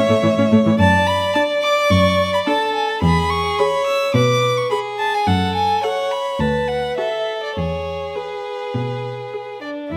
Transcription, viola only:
0.09 A3
0.23 E3
0.38 C#4
0.52 A3
0.66 E3
1.36 D4
2.47 D4
3.60 G#4
4.71 G#4
5.84 A4
6.98 F#4
8.16 G#4
9.34 G#4
9.92 E4

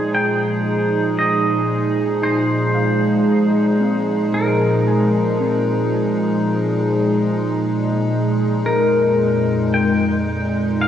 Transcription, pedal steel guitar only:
Already playing: G#5
0.15 G5
1.19 D#5
2.23 C5
4.34 A#4
8.66 A#4
9.74 G5
10.81 F5

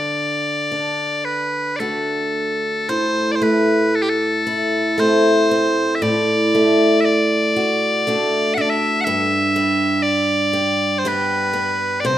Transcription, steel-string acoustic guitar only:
Already playing: D3
0.72 D4
1.80 A3 D4 F#4
2.89 A2
3.42 A3
4.47 E4
4.98 A3 C4 E4
5.51 C4
6.02 A2
6.55 A3
7.56 F#4
8.07 A3 D4 F#4
8.58 D4
9.07 G2
9.56 G3
10.53 G4
11.05 G3 B3 G4
11.53 B3
12.05 C3

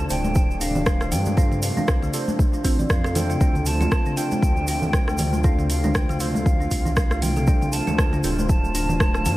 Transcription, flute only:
0.10 G5
0.61 F5
1.12 G5
1.38 F5
1.63 F5
2.90 F5
3.16 G5
3.66 A5
4.17 G5
5.44 F5
5.70 F5
5.95 G5
6.20 F5
6.97 F5
7.22 G5
7.73 A5
8.48 A5

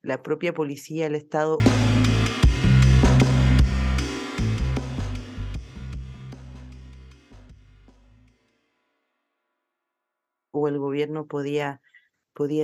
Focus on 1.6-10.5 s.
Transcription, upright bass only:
Already playing: A1
2.64 C2
3.03 C2
4.38 A1
4.59 C2
4.98 G1
5.37 G1
5.76 C2
6.14 C2
7.31 G1
7.50 G1
8.09 A1

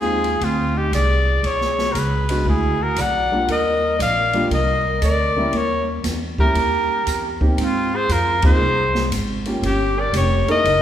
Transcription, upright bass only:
Already playing: D#2
0.41 D2
0.92 C2
1.43 B1
1.94 C#2
2.45 D2
2.97 B1
3.48 D#2
3.99 A#1
4.50 C2
5.02 D2
5.53 D#2
6.04 E2
6.55 D#2
7.07 E2
7.57 G#2
8.09 F2
8.60 C2
9.11 G#1
9.62 G1
10.13 F1
10.47 muted upright bass stroke
10.64 F#1

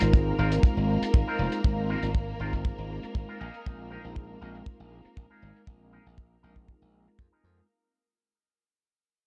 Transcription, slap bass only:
0.01 G#1
0.39 G#1
0.77 G#1
1.14 G#1
1.39 F1
1.65 G#1
2.03 G#1
2.40 G#1
2.78 G#1
3.15 G#1
3.41 A#1
3.66 A#1
4.05 A#1
4.42 A#1
4.80 A#1
5.17 A#1
5.42 G#1
5.67 A#1
6.06 A#1
6.43 A#1
6.82 A#1
7.07 muted slap bass stroke
7.19 F2
7.44 F2

